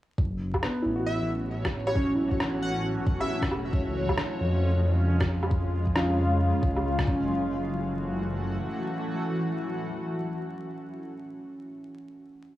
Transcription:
0.18 detuned saw bass F#1, ambient pad E3 A3 F#4, synth texture C#4 C#5, kick
0.54 kick, low woodblock
0.63 upright piano B3, cross-stick
0.82 detuned saw bass A1, upright piano E4
0.95 upright piano F#4
1.06 digital synth lead E5
1.21 detuned saw bass A1
1.65 kick, cross-stick, low woodblock
1.87 digital synth lead C#5, low woodblock
1.96 upright piano C#4, kick
2.15 upright piano E4
2.28 upright piano F#4, kick
2.40 cross-stick
2.62 detuned saw bass A1, digital synth lead F#5
3.06 kick
3.20 digital synth lead E5, low woodblock
3.42 kick, cross-stick
3.51 detuned saw bass E1, low woodblock
3.73 detuned saw bass C#2, ambient pad C#3 G#3 F4, kick
4.09 kick, low woodblock
4.18 cross-stick
4.41 detuned saw bass F2
4.76 detuned saw bass F2
5.20 kick, cross-stick, low woodblock
5.43 low woodblock
5.51 kick
5.87 kick
5.96 upright piano C#4 F4, cross-stick
6.18 detuned saw bass F2
6.63 detuned saw bass C#2, kick
6.76 low woodblock
6.99 kick, cross-stick
7.07 detuned saw bass F#1, ambient pad E3 A3 F#4, upright piano C#4, kick

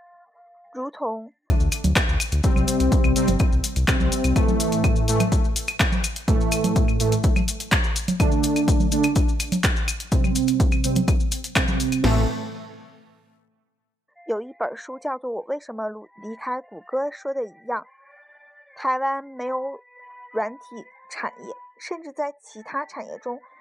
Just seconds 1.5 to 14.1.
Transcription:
1.60 analog synth bass D2, maracas
1.72 open hi-hat, claves, maracas
1.84 analog synth bass D2, closed hi-hat, low conga, maracas
1.96 kick, clap, closed hi-hat, maracas
2.08 analog synth bass D2, maracas
2.20 open hi-hat, claves, maracas
2.32 analog synth bass D2, closed hi-hat, maracas
2.44 analog polysynth C3 G3 C4, kick, closed hi-hat, maracas
2.56 analog synth bass C2, low conga, claves, maracas
2.68 open hi-hat, maracas
2.80 analog synth bass C2, closed hi-hat, maracas
2.92 kick, closed hi-hat, maracas
3.04 analog synth bass C2, claves, maracas
3.16 analog polysynth C3 G3 C4, open hi-hat, maracas
3.28 analog synth bass G1, closed hi-hat, low conga, maracas
3.39 kick, closed hi-hat, claves, maracas
3.52 analog synth bass C2, maracas
3.64 open hi-hat, maracas
3.76 analog synth bass C2, closed hi-hat, maracas
3.88 analog polysynth C3 G3 C4, kick, clap, closed hi-hat, claves, maracas
4.00 analog synth bass C2, analog polysynth C3 G3 C4, low conga, maracas
4.12 open hi-hat, maracas
4.24 analog synth bass C2, closed hi-hat, claves, maracas
4.36 analog polysynth A2 E3 A3, kick, closed hi-hat, claves, maracas
4.48 low conga, maracas
4.60 open hi-hat, maracas
4.72 closed hi-hat, maracas
4.84 kick, closed hi-hat, claves, maracas
4.96 maracas
5.08 analog polysynth A2 E3 A3, open hi-hat, maracas
5.20 closed hi-hat, low conga, claves, maracas
5.32 kick, closed hi-hat, maracas
5.45 maracas
5.56 open hi-hat, maracas
5.68 closed hi-hat, claves, maracas
5.80 kick, clap, closed hi-hat, maracas
5.92 low conga, maracas
6.04 open hi-hat, claves, maracas
6.16 closed hi-hat, maracas
6.28 analog polysynth A2 E3 A3, kick, closed hi-hat, maracas
6.41 maracas
6.52 open hi-hat, claves, maracas
6.64 closed hi-hat, low conga, maracas
6.76 kick, closed hi-hat, maracas
6.88 claves, maracas
7.00 analog polysynth A2 E3 A3, open hi-hat, maracas
7.12 closed hi-hat, maracas
7.24 kick, closed hi-hat, maracas
7.36 low conga, claves, maracas
7.48 open hi-hat, maracas
7.60 closed hi-hat, maracas
7.72 kick, clap, closed hi-hat, claves, maracas
7.84 maracas
7.96 open hi-hat, maracas
8.08 closed hi-hat, low conga, maracas
8.20 analog polysynth D3 A3 D4, kick, closed hi-hat, claves, maracas
8.32 maracas
8.43 open hi-hat, maracas
8.56 closed hi-hat, claves, maracas
8.68 kick, closed hi-hat, maracas
8.80 low conga, maracas
8.92 analog polysynth D3 A3 D4, open hi-hat, maracas
9.03 closed hi-hat, claves, maracas
9.16 kick, closed hi-hat, maracas
9.29 maracas
9.40 open hi-hat, claves, maracas
9.52 closed hi-hat, low conga, maracas
9.64 kick, clap, closed hi-hat, maracas
9.76 maracas
9.88 open hi-hat, claves, maracas
10.00 closed hi-hat, maracas
10.12 analog polysynth C3 G3 C4, kick, closed hi-hat, maracas
10.24 low conga, claves, maracas
10.35 open hi-hat, maracas
10.48 closed hi-hat, maracas
10.60 kick, closed hi-hat, maracas
10.72 claves, maracas
10.84 analog polysynth C3 G3 C4, open hi-hat, maracas
10.96 closed hi-hat, low conga, maracas
11.08 kick, closed hi-hat, claves, maracas
11.20 maracas
11.32 open hi-hat, maracas
11.44 closed hi-hat, maracas
11.56 analog polysynth C3 G3 C4, kick, clap, closed hi-hat, claves, maracas
11.68 analog polysynth C3 G3 C4, low conga, maracas
11.80 open hi-hat, maracas
11.92 closed hi-hat, claves, maracas
12.04 analog synth bass A1, analog polysynth A2 E3 A3, snare, crash

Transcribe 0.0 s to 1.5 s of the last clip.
如同